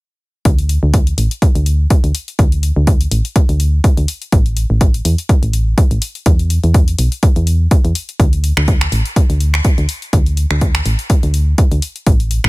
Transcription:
0.45 0.78 D2 medium
0.45 kick loud
0.45 closed hi-hat medium
0.58 closed hi-hat soft
0.69 open hi-hat loud
0.83 1.14 D2 medium
0.94 kick loud
0.94 closed hi-hat medium
1.07 closed hi-hat soft
1.18 1.28 A1 medium
1.18 open hi-hat loud
1.31 closed hi-hat soft
1.42 kick loud
1.42 closed hi-hat medium
1.55 1.86 D2 medium
1.55 closed hi-hat soft
1.66 open hi-hat loud
1.90 kick loud
1.90 closed hi-hat medium
2.04 2.12 D2 loud
2.04 closed hi-hat soft
2.15 open hi-hat loud
2.28 closed hi-hat soft
2.39 2.72 D2 medium
2.39 kick loud
2.39 closed hi-hat medium
2.52 closed hi-hat soft
2.63 open hi-hat loud
2.76 3.08 D2 loud
2.87 kick loud
2.87 closed hi-hat medium
3.01 closed hi-hat soft
3.11 3.22 A1 medium
3.11 open hi-hat loud
3.25 closed hi-hat soft
3.36 kick loud
3.36 closed hi-hat medium
3.49 3.80 D2 medium
3.49 closed hi-hat soft
3.60 open hi-hat loud
3.84 kick loud
3.84 closed hi-hat medium
3.97 4.06 D2 loud
3.97 closed hi-hat soft
4.08 open hi-hat loud
4.22 closed hi-hat soft
4.32 4.65 A1 loud
4.32 kick loud
4.32 closed hi-hat medium
4.46 closed hi-hat soft
4.57 open hi-hat loud
4.70 5.01 A1 medium
4.81 kick loud
4.81 closed hi-hat medium
4.94 closed hi-hat soft
5.05 5.15 E2 medium
5.05 open hi-hat loud
5.18 closed hi-hat soft
5.29 kick loud
5.29 closed hi-hat medium
5.43 5.74 A1 medium
5.43 closed hi-hat soft
5.53 open hi-hat loud
5.78 kick loud
5.78 closed hi-hat medium
5.91 5.99 A1 loud
5.91 closed hi-hat soft
6.02 open hi-hat loud
6.15 closed hi-hat soft
6.26 6.59 E2 loud
6.26 kick loud
6.26 closed hi-hat medium
6.39 closed hi-hat soft
6.50 open hi-hat loud
6.64 6.95 E2 medium
6.64 closed hi-hat soft
6.74 kick loud
6.74 closed hi-hat medium
6.88 closed hi-hat soft
6.98 7.09 B1 medium
6.98 open hi-hat loud
7.12 closed hi-hat soft
7.23 kick loud
7.23 closed hi-hat medium
7.36 7.67 E2 medium
7.36 closed hi-hat soft
7.47 open hi-hat loud
7.71 kick loud
7.71 closed hi-hat medium
7.85 7.93 E2 medium
7.85 closed hi-hat soft
7.95 open hi-hat loud
8.09 closed hi-hat soft
8.20 8.52 D2 loud
8.20 kick loud
8.20 closed hi-hat medium
8.33 closed hi-hat soft
8.44 open hi-hat medium
8.57 8.88 D2 medium
8.57 finger snap medium
8.68 kick loud
8.68 closed hi-hat medium
8.81 finger snap medium
8.81 closed hi-hat soft
8.92 9.02 A1 medium
8.92 open hi-hat loud
9.06 closed hi-hat soft
9.16 kick loud
9.16 closed hi-hat medium
9.30 9.61 D2 medium
9.30 closed hi-hat soft
9.40 open hi-hat loud
9.54 finger snap medium
9.65 kick loud
9.65 closed hi-hat medium
9.78 9.86 D2 loud
9.78 closed hi-hat soft
9.89 open hi-hat loud
10.02 closed hi-hat soft
10.13 10.46 D2 medium
10.13 kick loud
10.13 closed hi-hat medium
10.26 closed hi-hat soft
10.37 open hi-hat medium
10.51 10.82 D2 medium
10.51 finger snap medium
10.61 kick loud
10.61 closed hi-hat medium
10.75 finger snap medium
10.75 closed hi-hat medium
10.86 10.96 A1 medium
10.86 open hi-hat loud
10.99 closed hi-hat soft
11.10 kick loud
11.10 closed hi-hat medium
11.23 11.54 D2 medium
11.23 closed hi-hat soft
11.34 open hi-hat loud
11.58 kick loud
11.58 closed hi-hat medium
11.72 11.80 D2 loud
11.72 closed hi-hat soft
11.82 open hi-hat loud
11.96 closed hi-hat soft
12.07 12.39 A1 medium
12.07 kick loud
12.07 closed hi-hat medium
12.20 closed hi-hat soft
12.31 open hi-hat loud
12.44 12.49 A1 medium
12.44 finger snap medium

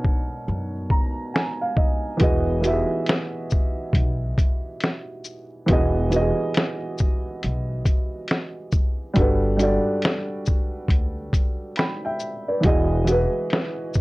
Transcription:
0.00 2.23 B2 medium
0.00 2.19 B3 medium
0.00 2.23 D4 medium
0.00 2.23 D#4 medium
0.00 2.23 A#4 medium
0.00 2.23 C#5 medium
0.04 kick medium
0.48 0.84 F#2 medium
0.90 1.31 A#5 medium
0.90 kick medium
1.34 1.60 G#5 medium
1.34 snare loud
1.61 1.76 F5 medium
1.77 2.18 D#5 medium
1.77 kick medium
2.17 2.58 E3 medium
2.17 2.59 B3 medium
2.17 2.60 F#4 medium
2.17 kick loud
2.17 closed hi-hat medium
2.21 2.82 E1 loud
2.21 2.60 G#4 medium
2.21 2.61 D#5 medium
2.61 4.17 E3 medium
2.61 4.18 B3 medium
2.61 4.19 F#4 medium
2.61 closed hi-hat soft
2.61 shaker soft
2.66 2.73 G4 medium
2.66 4.21 E5 medium
2.72 4.23 G#4 medium
3.07 snare loud
3.07 closed hi-hat medium
3.50 kick medium
3.50 shaker soft
3.93 4.31 B1 medium
3.93 kick medium
3.93 closed hi-hat medium
4.38 kick medium
4.38 closed hi-hat soft
4.38 shaker soft
4.80 snare loud
4.80 closed hi-hat medium
5.24 shaker soft
5.66 6.30 E1 loud
5.66 6.06 E3 medium
5.66 6.07 B3 medium
5.66 6.08 F#4 medium
5.66 kick loud
5.66 closed hi-hat medium
5.71 6.09 G#4 medium
5.71 6.10 D#5 medium
6.10 7.65 E3 medium
6.10 7.66 B3 medium
6.10 7.67 F#4 medium
6.10 closed hi-hat soft
6.10 shaker soft
6.14 6.21 G4 medium
6.14 7.69 D#5 medium
6.21 7.71 G#4 medium
6.54 snare loud
6.54 closed hi-hat medium
6.98 kick medium
6.98 shaker soft
7.43 7.80 B1 medium
7.43 closed hi-hat medium
7.86 kick medium
7.86 closed hi-hat soft
7.86 shaker soft
8.28 snare loud
8.28 closed hi-hat medium
8.72 kick medium
8.72 shaker soft
9.14 9.77 G1 loud
9.14 9.54 G3 medium
9.14 9.55 D4 medium
9.14 9.56 F#4 medium
9.14 kick loud
9.14 closed hi-hat medium
9.18 9.56 A4 medium
9.18 9.57 B4 medium
9.57 11.13 G3 medium
9.57 11.14 D4 medium
9.57 11.15 F#4 medium
9.57 closed hi-hat soft
9.57 shaker soft
9.62 11.15 A4 medium
9.62 11.16 D5 medium
10.02 snare loud
10.02 closed hi-hat medium
10.46 kick medium
10.46 shaker soft
10.89 11.27 D2 medium
10.89 kick medium
10.89 closed hi-hat medium
11.33 kick medium
11.33 closed hi-hat soft
11.33 shaker soft
11.76 12.03 G5 medium
11.76 12.04 B5 medium
11.76 snare loud
11.76 closed hi-hat medium
12.05 12.47 E5 medium
12.05 12.46 G5 medium
12.20 shaker soft
12.48 12.90 B4 medium
12.48 12.90 D5 medium
12.61 13.01 E3 medium
12.61 13.02 E4 medium
12.61 13.03 F#4 medium
12.61 kick loud
12.61 closed hi-hat medium
12.65 13.25 E1 loud
12.65 13.04 G#4 medium
12.65 13.05 D#5 medium
13.05 14.01 E3 medium
13.05 14.01 E4 medium
13.05 14.01 F#4 medium
13.05 closed hi-hat soft
13.05 shaker soft
13.09 14.01 G#4 medium
13.09 14.01 B4 medium
13.50 snare loud
13.50 closed hi-hat medium
13.94 kick medium
13.94 shaker soft

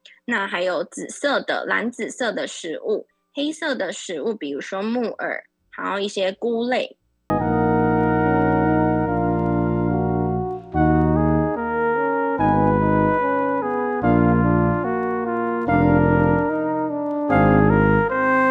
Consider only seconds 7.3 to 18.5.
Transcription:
7.30 7.40 B3 medium
7.30 7.43 G#5 soft
7.39 9.04 A#1 medium
7.39 8.14 A#3 medium
7.39 9.09 D#4 soft
7.39 10.28 A#4 medium
7.39 9.07 F#5 soft
8.24 8.67 C#4 soft
8.65 9.07 D#4 soft
9.07 10.39 A#1 soft
9.07 10.42 D4 soft
9.07 9.89 F4 medium
9.07 10.39 F5 soft
9.91 10.57 F#4 medium
10.74 11.43 D#2 medium
10.74 11.58 D#4 medium
10.74 11.04 D#4 soft
10.74 11.17 F#4 medium
10.74 11.05 F#5 soft
11.16 11.56 G#4 medium
11.56 11.99 A#3 soft
11.56 12.38 A#4 medium
11.97 12.40 C#4 medium
12.38 13.07 G#1 medium
12.38 12.79 B3 soft
12.38 12.69 D#4 soft
12.38 13.64 B4 medium
12.38 12.69 G#5 medium
12.79 13.20 D#4 medium
13.21 13.61 C#4 medium
13.62 14.02 B3 medium
13.62 14.02 G#4 medium
14.02 14.71 A#1 medium
14.02 14.43 A#3 medium
14.02 14.33 D4 medium
14.02 14.86 F4 medium
14.02 14.33 F5 medium
14.44 14.86 D4 medium
14.84 15.69 A#3 medium
14.84 15.26 F#4 medium
15.26 15.67 F4 medium
15.67 16.35 F1 medium
15.67 15.98 D4 medium
15.67 16.51 D4 medium
15.67 16.87 A#4 medium
15.67 15.98 F5 medium
16.49 16.91 D#4 medium
16.90 17.83 D4 medium
17.29 17.97 G#1 medium
17.29 17.59 C4 medium
17.29 17.71 G#4 medium
17.29 17.60 F5 medium
17.70 18.09 A#4 medium
18.10 18.50 C4 medium
18.10 18.50 C5 loud

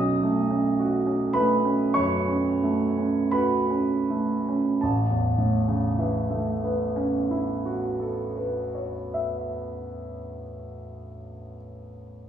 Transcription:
0.00 1.92 B1 soft
0.00 0.39 C#4 soft
0.00 1.32 D#5 medium
0.00 1.36 D#6 medium
0.23 0.68 A3 soft
0.51 0.96 C#4 soft
0.79 1.25 F#4 soft
1.07 1.53 C#4 soft
1.33 1.83 A3 soft
1.33 1.91 B4 medium
1.33 1.94 B5 medium
1.65 2.14 C#4 soft
1.94 2.47 F#2 soft
1.94 3.27 C#5 medium
1.94 3.30 C#6 medium
2.27 2.81 C#4 soft
2.63 3.18 A3 soft
2.98 3.55 C#4 soft
3.31 3.93 F#4 soft
3.31 4.78 B4 soft
3.31 4.81 B5 medium
3.70 4.32 C#4 soft
4.10 4.69 A3 soft
4.49 4.83 C#4 soft
4.81 8.94 A1 soft
4.81 8.91 A5 soft
5.10 9.20 E2 soft
5.38 9.48 A2 soft
5.68 9.78 C#3 soft
5.98 10.09 E3 soft
6.30 10.41 A3 soft
6.64 10.75 B3 soft
6.96 11.07 C#4 soft
7.31 11.41 E4 soft
7.65 11.55 F#4 soft
8.00 11.55 A4 soft
8.37 11.55 B4 soft
8.75 11.55 C#5 soft
9.14 11.55 E5 soft

